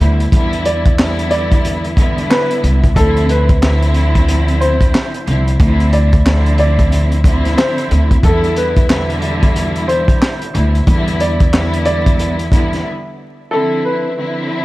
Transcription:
0.00 0.27 D2 loud
0.00 0.30 B2 medium
0.00 0.29 D3 medium
0.00 0.30 G3 medium
0.00 0.31 E4 medium
0.00 0.28 C5 medium
0.00 closed hi-hat medium
0.20 closed hi-hat soft
0.31 2.26 E2 loud
0.31 0.94 D3 loud
0.31 0.94 G3 medium
0.31 0.94 B3 medium
0.31 0.95 E4 loud
0.31 kick loud
0.31 closed hi-hat medium
0.53 closed hi-hat medium
0.65 1.27 D5 medium
0.65 closed hi-hat medium
0.85 kick medium
0.85 closed hi-hat medium
0.98 1.91 D3 loud
0.98 1.91 G3 loud
0.98 1.92 B3 loud
0.98 1.92 E4 loud
0.98 snare loud
0.98 clap medium
1.19 closed hi-hat medium
1.31 1.81 D5 medium
1.31 closed hi-hat medium
1.52 kick medium
1.52 closed hi-hat medium
1.65 closed hi-hat medium
1.84 closed hi-hat soft
1.95 2.89 D3 loud
1.95 2.89 G3 medium
1.95 2.90 B3 loud
1.95 2.90 E4 loud
1.95 kick loud
1.95 closed hi-hat medium
2.18 closed hi-hat soft
2.30 2.60 B4 medium
2.30 snare loud
2.30 clap medium
2.51 closed hi-hat medium
2.64 2.91 C2 medium
2.64 closed hi-hat medium
2.84 kick medium
2.84 closed hi-hat soft
2.95 4.90 D2 loud
2.95 3.57 D3 loud
2.95 3.58 F3 medium
2.95 3.58 C4 medium
2.95 3.58 E4 loud
2.95 3.26 A4 loud
2.95 kick loud
2.95 closed hi-hat medium
3.17 closed hi-hat medium
3.29 3.80 B4 medium
3.29 closed hi-hat medium
3.49 kick loud
3.49 closed hi-hat medium
3.61 5.16 D3 loud
3.61 5.17 F3 loud
3.61 5.17 C4 loud
3.61 5.17 E4 loud
3.61 snare loud
3.61 clap medium
3.82 closed hi-hat medium
3.94 closed hi-hat medium
4.15 kick medium
4.15 closed hi-hat medium
4.28 closed hi-hat medium
4.48 closed hi-hat soft
4.61 5.56 C5 medium
4.61 closed hi-hat medium
4.81 kick medium
4.81 closed hi-hat medium
4.95 snare loud
4.95 clap medium
5.14 closed hi-hat medium
5.27 5.54 C2 loud
5.27 5.56 D3 medium
5.27 5.57 F3 medium
5.27 5.58 C4 medium
5.27 5.59 E4 medium
5.27 closed hi-hat medium
5.48 closed hi-hat soft
5.58 7.54 D2 loud
5.58 6.21 D3 loud
5.58 6.21 F3 medium
5.58 6.21 C4 medium
5.58 6.22 E4 loud
5.58 kick loud
5.58 closed hi-hat medium
5.80 closed hi-hat medium
5.93 6.55 D5 medium
5.93 closed hi-hat medium
6.13 kick loud
6.13 closed hi-hat medium
6.24 7.18 D3 loud
6.24 7.18 F3 medium
6.24 7.18 C4 medium
6.24 7.19 E4 loud
6.24 snare loud
6.24 clap medium
6.46 closed hi-hat medium
6.58 7.09 D5 medium
6.58 closed hi-hat medium
6.79 kick medium
6.79 closed hi-hat medium
6.92 closed hi-hat medium
7.12 closed hi-hat soft
7.24 8.17 D3 loud
7.24 8.17 F3 loud
7.24 8.18 C4 loud
7.24 8.18 E4 loud
7.24 kick loud
7.24 closed hi-hat medium
7.45 snare soft
7.45 closed hi-hat medium
7.57 7.87 C5 medium
7.57 snare loud
7.57 clap medium
7.78 closed hi-hat medium
7.91 8.18 D2 medium
7.91 closed hi-hat medium
8.11 kick medium
8.11 closed hi-hat soft
8.23 10.17 E2 loud
8.23 8.85 D3 loud
8.23 8.85 G3 medium
8.23 8.86 B3 medium
8.23 8.86 E4 loud
8.23 8.54 A4 medium
8.23 kick loud
8.23 closed hi-hat medium
8.44 closed hi-hat medium
8.56 9.07 B4 medium
8.56 closed hi-hat medium
8.76 kick loud
8.76 closed hi-hat medium
8.88 10.44 B2 loud
8.88 10.43 D3 loud
8.88 10.44 G3 loud
8.88 10.45 E4 loud
8.88 snare loud
8.88 clap medium
9.10 closed hi-hat medium
9.22 closed hi-hat medium
9.43 kick medium
9.43 closed hi-hat medium
9.56 closed hi-hat loud
9.76 closed hi-hat medium
9.88 10.83 C5 medium
9.88 closed hi-hat medium
10.08 kick medium
10.08 closed hi-hat medium
10.22 snare loud
10.22 clap medium
10.42 closed hi-hat medium
10.53 10.82 D2 loud
10.53 10.85 B2 medium
10.53 10.84 D3 medium
10.53 10.85 G3 medium
10.53 10.86 E4 medium
10.53 closed hi-hat medium
10.75 closed hi-hat soft
10.86 12.81 E2 loud
10.86 11.48 D3 loud
10.86 11.49 G3 medium
10.86 11.49 B3 medium
10.86 11.50 E4 loud
10.86 kick loud
10.86 closed hi-hat medium
11.08 closed hi-hat medium
11.20 11.82 D5 medium
11.20 closed hi-hat medium
11.40 kick medium
11.40 closed hi-hat medium
11.53 12.46 D3 loud
11.53 12.46 G3 loud
11.53 12.46 B3 loud
11.53 12.47 E4 loud
11.53 snare loud
11.53 clap medium
11.73 closed hi-hat medium
11.85 12.36 D5 medium
11.85 closed hi-hat medium
12.06 kick medium
12.06 closed hi-hat medium
12.19 closed hi-hat medium
12.39 closed hi-hat soft
12.50 12.84 D3 medium
12.50 12.84 G3 medium
12.50 12.85 B3 medium
12.50 12.85 E4 loud
12.50 kick loud
12.50 closed hi-hat medium
12.73 snare soft
12.73 closed hi-hat medium
13.50 14.12 D3 loud
13.50 14.13 F3 medium
13.50 14.13 C4 medium
13.50 14.14 E4 loud
13.50 13.81 A4 loud
13.85 14.34 B4 medium
14.16 14.65 D3 loud
14.16 14.65 F3 medium
14.16 14.65 C4 medium
14.16 14.65 E4 loud

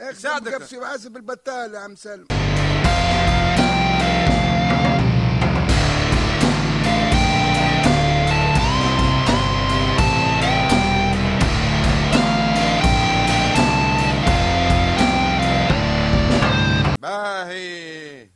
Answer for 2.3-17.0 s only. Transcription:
2.30 2.77 G1 medium
2.30 2.82 D2 loud
2.30 2.83 D2 medium
2.30 2.83 A2 loud
2.30 2.84 A2 medium
2.30 2.84 D3 loud
2.30 2.85 D3 loud
2.56 crash soft
2.83 3.48 F1 loud
2.83 3.96 F2 medium
2.83 3.96 C3 medium
2.83 3.97 F3 loud
2.83 3.53 F5 loud
2.83 kick loud
2.83 crash medium
3.09 snare soft
3.27 kick medium
3.27 crash medium
3.56 4.20 C2 loud
3.56 4.01 G5 loud
3.56 snare loud
3.56 crash medium
3.97 4.96 F2 medium
3.97 4.97 C3 medium
3.97 4.96 F3 medium
3.97 crash medium
4.02 4.96 F5 medium
4.27 4.91 D2 medium
4.27 kick loud
4.27 snare medium
4.70 high tom medium
4.84 high tom medium
4.97 5.70 C2 medium
4.97 5.67 F2 medium
4.97 5.69 C3 medium
4.97 5.69 F3 medium
4.97 mid tom medium
5.41 floor tom loud
5.55 floor tom medium
5.68 6.33 D1 loud
5.68 6.81 D2 medium
5.68 6.82 A2 loud
5.68 6.81 D3 loud
5.68 kick loud
5.68 splash medium
5.68 crash loud
6.12 kick medium
6.12 snare soft
6.12 crash medium
6.41 7.05 A1 medium
6.41 snare loud
6.41 crash medium
6.82 7.83 D2 medium
6.82 7.82 A2 medium
6.82 7.81 D3 medium
6.82 7.14 F5 medium
6.82 crash medium
7.12 7.76 A#1 medium
7.12 7.86 G5 medium
7.12 kick loud
7.12 crash medium
7.54 crash medium
7.83 8.48 D1 loud
7.83 8.54 D2 medium
7.83 8.54 A2 medium
7.83 8.55 D3 loud
7.83 8.29 F5 loud
7.83 snare loud
7.83 crash medium
8.27 8.58 A5 loud
8.27 crash medium
8.55 9.19 C2 loud
8.55 9.67 C3 medium
8.55 9.68 G3 medium
8.55 kick loud
8.55 crash medium
8.59 9.68 C4 loud
8.59 9.27 C6 loud
8.80 snare soft
8.99 kick medium
8.99 snare soft
8.99 crash medium
9.26 9.91 G1 medium
9.26 9.98 C6 loud
9.26 snare loud
9.26 crash medium
9.69 10.69 C3 medium
9.69 10.69 G3 medium
9.69 10.68 C4 loud
9.69 crash medium
9.98 10.62 A1 medium
9.98 10.38 A5 loud
9.98 kick loud
9.98 crash medium
10.41 11.09 G5 medium
10.41 crash medium
10.69 11.33 E1 medium
10.69 11.39 C3 medium
10.69 11.40 G3 medium
10.69 snare loud
10.69 crash medium
10.73 11.41 C4 loud
11.13 crash medium
11.41 12.05 D1 loud
11.41 12.53 D2 medium
11.41 12.54 A2 medium
11.41 12.54 D3 medium
11.41 kick loud
11.41 crash medium
11.84 kick medium
11.84 snare soft
11.84 crash medium
12.12 12.76 A1 loud
12.12 12.81 F5 medium
12.12 snare loud
12.12 crash medium
12.55 13.54 D2 medium
12.55 13.55 A2 medium
12.55 13.53 D3 medium
12.55 crash medium
12.81 13.48 A#1 loud
12.81 13.56 G5 loud
12.81 kick loud
12.81 crash medium
13.27 crash medium
13.55 14.19 C2 medium
13.55 14.25 D2 medium
13.55 14.26 A2 loud
13.55 14.27 D3 medium
13.55 14.08 A5 loud
13.55 snare loud
13.55 crash medium
13.98 crash medium
14.23 14.91 F1 loud
14.23 15.39 F2 medium
14.23 14.97 F5 loud
14.23 kick loud
14.23 crash medium
14.29 15.40 C3 loud
14.29 15.40 F3 loud
14.70 kick medium
14.70 crash medium
14.97 15.62 C2 medium
14.97 15.38 G5 loud
14.97 snare loud
14.97 crash medium
15.39 15.68 C3 medium
15.39 15.68 F3 loud
15.39 15.69 F5 medium
15.39 crash medium
15.44 15.67 F2 medium
15.68 16.34 D1 medium
15.68 16.81 D2 loud
15.68 16.82 A2 loud
15.68 16.80 D3 loud
15.68 16.45 D5 medium
15.68 kick loud
16.13 kick medium
16.30 snare medium
16.41 16.96 C2 loud
16.41 mid tom loud
16.45 16.80 C5 medium
16.81 16.96 D2 medium
16.81 16.96 A2 medium
16.81 16.96 D3 medium
16.81 floor tom loud

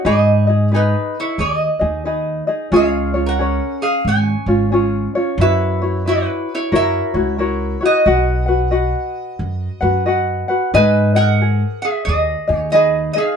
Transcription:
0.05 0.92 G#2 loud
0.05 0.47 D#4 medium
0.05 0.47 G#4 medium
0.05 0.68 G#4 medium
0.05 0.47 B4 medium
0.05 0.46 D#5 medium
0.05 0.75 D#5 medium
0.47 0.71 D#4 soft
0.47 0.72 G#4 soft
0.47 0.72 D#5 soft
0.72 1.81 D#4 medium
0.72 1.15 D#4 medium
0.72 1.81 G#4 medium
0.72 1.80 B4 medium
0.72 1.78 D#5 medium
0.76 1.20 B4 medium
1.20 1.39 E4 medium
1.20 1.41 C#5 medium
1.38 1.66 D#2 medium
1.38 2.68 G#4 medium
1.38 2.76 D#5 medium
1.79 2.40 D#2 medium
1.79 2.04 D#4 soft
1.79 2.05 G#4 soft
1.79 2.05 D#5 soft
2.05 2.47 D#4 medium
2.05 2.47 G#4 medium
2.05 2.47 B4 medium
2.05 2.46 D#5 medium
2.47 2.72 D#4 soft
2.47 2.71 G#4 medium
2.47 2.72 D#5 medium
2.72 3.58 C#2 loud
2.72 3.14 C#4 medium
2.72 3.14 F4 medium
2.72 3.14 G#4 medium
2.72 3.23 G#4 medium
2.72 3.13 C#5 medium
2.76 3.30 F5 medium
3.14 3.39 C#4 soft
3.14 3.38 F4 soft
3.14 3.39 C#5 medium
3.26 3.77 A#4 medium
3.26 3.83 F#5 medium
3.39 4.49 C#4 medium
3.39 4.47 G#4 medium
3.39 4.47 C#5 medium
3.82 4.04 G#4 medium
3.82 4.07 F5 medium
4.05 4.32 G#1 medium
4.05 4.69 C#5 medium
4.05 4.70 G#5 medium
4.46 5.06 G#1 medium
4.46 4.71 C#4 soft
4.46 4.72 F4 soft
4.46 4.71 C#5 soft
4.72 5.14 C#4 medium
4.72 5.15 F4 medium
4.72 5.14 G#4 medium
4.72 5.14 C#5 medium
5.15 5.40 C#4 soft
5.15 5.40 F4 soft
5.15 5.39 C#5 medium
5.38 6.25 F#2 loud
5.38 5.82 E4 medium
5.38 5.82 F#4 medium
5.38 5.81 B4 medium
5.38 6.03 B4 medium
5.38 6.09 E5 medium
5.42 5.80 C#5 medium
5.82 6.06 E4 soft
5.82 6.07 F#4 soft
5.82 6.05 C#5 medium
6.06 6.48 E4 medium
6.06 6.72 E4 medium
6.06 6.72 F#4 medium
6.06 6.71 B4 medium
6.06 6.53 B4 medium
6.06 6.72 C#5 medium
6.55 6.73 E4 medium
6.55 6.75 C#5 medium
6.72 6.99 F#2 medium
6.72 7.14 E4 medium
6.72 7.14 F#4 medium
6.72 7.13 A#4 medium
6.72 7.79 A#4 medium
6.72 7.13 C#5 medium
6.76 7.85 E5 loud
7.14 7.74 C#2 medium
7.14 7.38 E4 soft
7.14 7.38 F#4 soft
7.14 7.38 C#5 medium
7.38 7.81 E4 medium
7.38 7.81 F#4 medium
7.38 7.80 A#4 medium
7.38 7.79 C#5 medium
7.81 8.06 E4 soft
7.81 8.05 F#4 soft
7.81 8.06 C#5 medium
7.85 10.04 F#4 medium
7.85 10.04 D#5 medium
8.06 8.93 B1 loud
8.06 8.47 F#4 medium
8.06 8.47 B4 medium
8.06 8.48 D#5 medium
8.06 8.45 F#5 medium
8.46 8.70 F#4 soft
8.46 8.71 B4 soft
8.46 8.72 F#5 medium
8.71 9.81 F#4 medium
8.71 9.82 B4 medium
8.71 10.05 D#5 medium
8.71 9.79 F#5 medium
9.39 9.67 F#2 medium
9.81 10.41 F#2 medium
9.81 10.05 F#4 soft
9.81 10.06 B4 medium
9.81 10.06 F#5 medium
10.06 10.48 F#4 medium
10.06 10.48 B4 medium
10.06 10.48 D#5 medium
10.06 10.47 F#5 medium
10.48 10.73 F#4 soft
10.48 10.73 B4 medium
10.48 10.73 F#5 medium
10.74 11.60 G#2 loud
10.74 11.15 D#4 medium
10.74 11.14 G#4 medium
10.74 11.16 B4 medium
10.74 11.14 B4 medium
10.74 11.13 D#5 medium
10.74 11.16 G#5 loud
11.15 11.41 D#4 soft
11.15 11.40 G#4 soft
11.15 11.79 A#4 medium
11.15 11.40 D#5 medium
11.15 11.78 F#5 medium
11.41 12.49 G#4 medium
11.82 12.06 G#4 medium
11.82 12.04 E5 medium
12.05 12.34 D#2 medium
12.05 12.71 G#4 medium
12.05 12.58 D#5 medium
12.48 13.08 D#2 medium
12.48 12.72 D#4 soft
12.48 12.72 G#4 soft
12.48 12.73 D#5 medium
12.58 12.71 C#5 medium
12.72 13.16 D#4 medium
12.72 13.15 G#4 medium
12.72 13.14 G#4 medium
12.72 13.15 B4 medium
12.72 13.13 D#5 medium
13.13 13.37 D#4 soft
13.13 13.37 G#4 soft
13.13 13.37 D#5 medium
13.13 13.37 F5 medium
13.18 13.37 G#4 medium

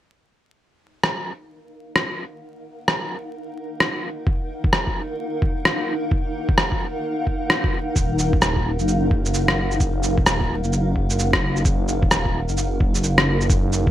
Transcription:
0.57 13.90 D#4 medium
0.78 13.90 A#4 medium
0.78 13.90 F5 medium
1.04 cross-stick medium
1.73 13.90 F#5 medium
1.96 cross-stick medium
2.88 cross-stick medium
3.80 cross-stick loud
4.27 kick loud
4.64 kick loud
4.73 cross-stick loud
4.87 kick medium
5.42 kick loud
5.65 cross-stick loud
6.11 kick loud
6.49 kick loud
6.58 cross-stick medium
6.72 kick medium
7.27 kick medium
7.50 cross-stick loud
7.64 kick loud
7.96 8.78 D#1 loud
7.96 kick loud
7.96 shaker medium
8.19 shaker medium
8.33 kick loud
8.42 cross-stick loud
8.42 shaker medium
8.56 kick medium
8.79 10.19 F#1 medium
8.79 shaker soft
8.88 shaker medium
9.11 kick medium
9.25 shaker medium
9.34 shaker medium
9.48 cross-stick medium
9.71 shaker soft
9.80 kick loud
9.80 shaker medium
10.03 shaker medium
10.18 10.62 D#1 medium
10.18 kick loud
10.26 cross-stick loud
10.26 shaker medium
10.41 kick medium
10.64 12.04 F#1 medium
10.64 shaker soft
10.73 shaker medium
10.96 kick medium
11.10 shaker medium
11.19 shaker medium
11.33 kick loud
11.33 cross-stick loud
11.56 shaker soft
11.65 kick loud
11.65 shaker medium
11.88 shaker medium
12.03 12.47 D#1 medium
12.03 kick loud
12.11 cross-stick loud
12.11 shaker medium
12.26 kick medium
12.49 13.89 F#1 medium
12.49 shaker soft
12.57 shaker medium
12.80 kick loud
12.95 shaker medium
13.04 shaker medium
13.18 cross-stick loud
13.41 shaker soft
13.50 kick loud
13.50 shaker medium
13.73 shaker medium
13.87 13.90 D#1 medium
13.87 kick loud

